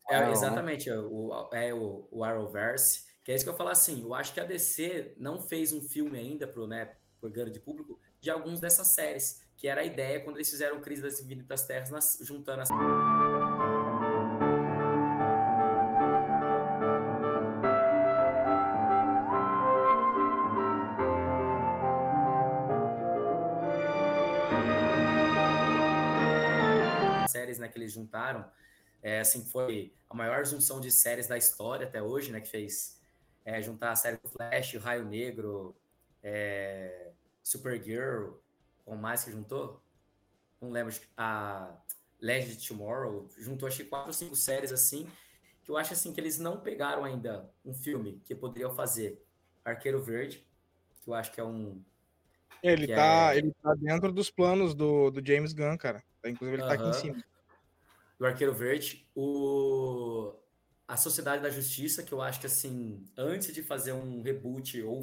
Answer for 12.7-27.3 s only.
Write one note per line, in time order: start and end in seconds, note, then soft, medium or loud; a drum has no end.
12.70 12.80 D2 medium
12.70 14.42 G2 soft
12.70 13.61 A2 soft
12.70 13.87 A#2 soft
12.70 14.38 D3 medium
12.70 13.19 A3 soft
12.70 13.82 F4 soft
12.70 13.58 D5 soft
12.78 14.36 D2 medium
12.78 15.98 D4 soft
12.78 12.94 A4 medium
12.78 12.96 D5 medium
12.78 13.60 D6 medium
13.07 13.49 A3 soft
13.19 14.78 A3 soft
13.19 13.35 A4 medium
13.19 13.36 D5 medium
13.34 13.60 G3 soft
13.58 14.03 A2 soft
13.58 13.76 A4 medium
13.58 13.75 D5 soft
13.58 15.17 D5 soft
13.58 14.01 C6 medium
13.87 14.13 A#2 soft
13.99 14.17 A4 soft
13.99 14.16 D5 medium
13.99 14.38 A#5 medium
14.14 14.40 A2 soft
14.39 15.97 D2 medium
14.39 17.66 D3 medium
14.39 14.56 A4 medium
14.39 14.57 D5 medium
14.39 15.20 A5 medium
14.67 15.09 A2 soft
14.79 16.39 A3 soft
14.79 14.95 A4 medium
14.79 14.96 D5 medium
14.93 15.19 G2 soft
15.18 15.62 A2 soft
15.18 15.34 A4 soft
15.18 16.79 D5 medium
15.18 15.35 D5 medium
15.18 17.21 G5 medium
15.46 15.73 A#2 soft
15.58 17.20 G4 medium
15.58 15.74 A4 medium
15.58 15.76 D5 medium
15.73 16.16 A2 soft
16.00 17.59 D2 medium
16.00 17.66 D4 medium
16.00 16.16 A4 medium
16.00 16.16 D5 medium
16.27 16.70 A3 soft
16.40 17.66 A3 soft
16.40 16.57 A4 soft
16.40 16.57 D5 medium
16.54 16.81 G3 soft
16.81 17.24 A2 soft
16.81 16.97 A4 medium
16.81 17.66 D5 medium
16.81 16.97 D5 medium
17.08 17.36 A#2 soft
17.21 18.87 G4 soft
17.21 17.38 A4 medium
17.21 17.39 D5 medium
17.35 17.63 A2 soft
17.62 19.28 C2 medium
17.62 21.02 C3 medium
17.62 17.79 G4 medium
17.62 18.46 E5 medium
17.62 17.79 E5 medium
17.90 18.34 G2 soft
18.04 19.73 C4 medium
18.04 18.20 G4 medium
18.04 18.21 E5 soft
18.18 18.45 F2 soft
18.45 18.91 G2 soft
18.45 18.62 G4 soft
18.45 18.61 E5 medium
18.45 20.14 E5 medium
18.45 19.32 G5 medium
18.74 19.03 A2 soft
18.88 20.55 G4 soft
18.88 19.05 G4 soft
18.88 19.04 E5 medium
19.02 19.49 G2 soft
19.31 20.94 C2 medium
19.31 22.73 G3 soft
19.31 19.47 G4 medium
19.31 19.48 E5 medium
19.31 20.59 C6 loud
19.60 20.05 C4 soft
19.74 21.38 C4 soft
19.74 19.90 G4 soft
19.74 19.90 E5 soft
19.88 20.16 A#3 soft
20.15 20.60 G2 soft
20.15 20.31 G4 medium
20.15 21.01 E5 medium
20.15 20.32 E5 soft
20.44 20.71 A2 soft
20.56 20.72 G4 medium
20.56 22.24 G4 soft
20.56 20.73 E5 soft
20.56 20.97 A#5 medium
20.70 20.98 G2 soft
20.98 22.73 F2 medium
20.98 22.65 F2 medium
20.98 21.14 G4 medium
20.98 21.15 C5 medium
20.98 21.84 A5 medium
21.26 21.71 C3 soft
21.39 22.73 C4 soft
21.39 21.55 G4 soft
21.39 21.57 C5 soft
21.54 21.82 A#2 soft
21.82 22.28 C3 soft
21.82 21.98 G4 soft
21.82 21.99 C5 soft
21.82 23.60 F5 soft
21.82 22.70 G5 medium
22.11 22.40 D3 soft
22.25 22.73 G4 soft
22.25 22.41 G4 soft
22.25 22.42 C5 soft
22.39 22.69 C3 soft
22.68 24.54 A#2 soft
22.68 24.47 A#2 medium
22.68 22.84 G#4 soft
22.68 22.86 D5 soft
22.68 23.62 F5 medium
22.99 23.50 F3 soft
23.14 24.54 D4 soft
23.14 23.31 G#4 soft
23.14 23.32 D5 soft
23.31 23.62 E3 soft
23.61 24.47 D3 medium
23.61 24.10 F3 soft
23.61 24.51 D4 medium
23.61 24.47 D4 medium
23.61 24.52 D4 medium
23.61 24.52 D5 medium
23.61 24.53 F5 soft
23.61 24.47 D6 medium
23.93 24.22 G3 soft
24.06 24.54 G#4 soft
24.22 24.51 F3 soft
24.49 26.97 D#2 medium
24.49 26.15 D#2 medium
24.49 26.18 D#3 medium
24.49 26.19 D#3 medium
24.49 24.90 A#3 medium
24.49 26.18 D#4 medium
24.49 26.20 D#4 medium
24.49 25.31 G4 medium
24.49 26.15 A#4 medium
24.49 25.89 D#5 medium
24.49 26.19 D#6 loud
24.49 tam-tam medium
24.79 26.46 D#4 soft
24.93 25.61 A#2 soft
24.93 25.34 G3 medium
25.34 27.27 C4 medium
25.34 26.19 F4 medium
25.34 25.90 G4 soft
25.34 26.03 G4 medium
25.34 25.77 A4 medium
25.77 26.17 G4 medium
25.77 26.44 D#5 soft
25.91 27.00 G4 medium
26.18 26.99 D#2 medium
26.18 27.27 D#3 medium
26.18 26.60 A#3 medium
26.18 27.00 D#4 medium
26.18 27.27 G4 medium
26.18 26.60 A#4 medium
26.18 26.62 A#4 medium
26.18 26.62 A#5 medium
26.18 26.60 A#6 medium
26.47 27.27 D#4 soft
26.59 27.01 A#2 soft
26.59 26.81 A3 medium
26.59 26.81 A4 medium
26.59 26.82 A4 medium
26.59 26.83 A5 medium
26.59 26.80 A6 medium
26.74 27.27 A#3 soft
26.80 27.01 F3 medium
26.80 27.03 F4 medium
26.80 27.01 F4 medium
26.80 27.03 F4 medium
26.80 27.03 F5 medium
26.80 27.01 F6 medium
27.00 27.27 C2 medium
27.00 27.27 G3 medium
27.00 27.27 D#4 medium
27.00 27.27 G4 medium
27.00 27.27 G5 medium
27.00 27.27 G6 medium